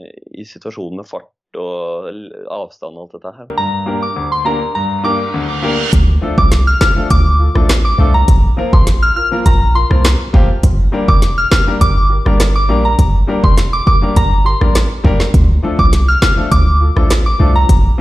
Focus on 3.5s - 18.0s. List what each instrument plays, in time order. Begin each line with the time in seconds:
3.57 grand piano G2, synth bell A#5
3.86 grand piano A#3 D4 G4 A#4
4.03 synth bell D6
4.16 grand piano D2
4.32 synth bell C6
4.45 grand piano A#3 D4 G4 A#4, synth bell A#5
4.75 grand piano G2, synth bell A#5, reverse cymbal
5.04 grand piano A#3 D4 G4 A#4, synth bell D6
5.34 grand piano D2
5.62 grand piano A#3 D4 G4 A#4
5.93 808-style bass D2, kick, closed hi-hat
6.21 grand piano F3 A3 D4 F4 A4
6.38 808-style bass C2, synth bell D6, kick
6.52 snare, closed hi-hat
6.67 synth bell F6
6.80 grand piano F4 A4, synth bell F6, kick, cross-stick, snare
6.96 grand piano F3 A3 D4 F4 A4
7.10 808-style bass D2, synth bell D6, kick, closed hi-hat
7.39 grand piano F4 A4
7.55 808-style bass A1, grand piano F3 A3 D4 F4 A4, cross-stick
7.69 cross-stick, snare, closed hi-hat
7.85 synth bell D6
7.98 808-style bass C2, grand piano F3 A3 D4 F4 A4
8.14 synth bell A#5
8.28 808-style bass A#1, kick, closed hi-hat
8.57 grand piano F3 A#3 C4 F4 A#4
8.73 808-style bass A1, synth bell C6, kick
8.87 snare, closed hi-hat
9.03 synth bell F6
9.16 grand piano F4 A#4, synth bell F6
9.31 grand piano F3 A#3 C4 F4 A#4
9.46 808-style bass A#1, synth bell A#5, kick, closed hi-hat
9.74 grand piano F4 A#4, synth bell C6
9.90 808-style bass C2, grand piano F3 A#3 C4 F4 A#4, cross-stick
10.05 cross-stick, snare, closed hi-hat
10.33 808-style bass A1, grand piano F3 A#3 C4 F4 G4, kick
10.63 808-style bass G1, kick, closed hi-hat
10.92 grand piano G3 A#3 D4 G4 A#4
11.08 808-style bass F1, synth bell D6, kick
11.22 snare, closed hi-hat
11.38 synth bell F6
11.51 grand piano G4 A#4, synth bell F6, kick, cross-stick, snare
11.67 grand piano G3 A#3 D4 G4 A#4
11.81 808-style bass G1, synth bell D6, kick, closed hi-hat
12.10 grand piano G4 A#4
12.25 808-style bass G1, grand piano G3 A#3 D4 G4 A#4, cross-stick
12.40 cross-stick, snare, closed hi-hat
12.56 synth bell D6
12.69 808-style bass A#1, grand piano G3 A#3 D4 G4 A#4
12.85 synth bell A#5
12.99 808-style bass G1, kick, closed hi-hat
13.27 grand piano G3 A#3 D4 G4 A#4
13.44 808-style bass F1, synth bell C6, kick
13.58 snare, closed hi-hat
13.73 synth bell D6
13.86 grand piano G4 A#4, synth bell D6, kick
14.02 grand piano G3 A#3 D4 G4 A#4
14.16 808-style bass G1, synth bell A#5, kick, closed hi-hat
14.45 grand piano G4 A#4, synth bell C6
14.60 808-style bass A1, grand piano G3 A#3 D4 G4 A#4, cross-stick
14.75 cross-stick, snare, closed hi-hat
15.04 808-style bass G1, grand piano G3 A#3 D4 G4 A#4, kick
15.20 snare
15.34 808-style bass D2, kick, closed hi-hat
15.63 grand piano F3 A3 D4 F4 A4
15.79 808-style bass C2, synth bell D6, kick
15.93 snare, closed hi-hat
16.08 synth bell F6
16.21 grand piano F4 A4, synth bell F6, kick, cross-stick, snare
16.37 grand piano F3 A3 D4 F4 A4
16.51 808-style bass D2, synth bell D6, kick, closed hi-hat
16.80 grand piano F4 A4
16.96 808-style bass A1, grand piano F3 A3 D4 F4 A4, cross-stick
17.10 cross-stick, snare, closed hi-hat
17.26 synth bell D6
17.39 808-style bass C2, grand piano F3 A3 D4 F4 A4
17.56 synth bell A#5
17.69 808-style bass A#1, kick, closed hi-hat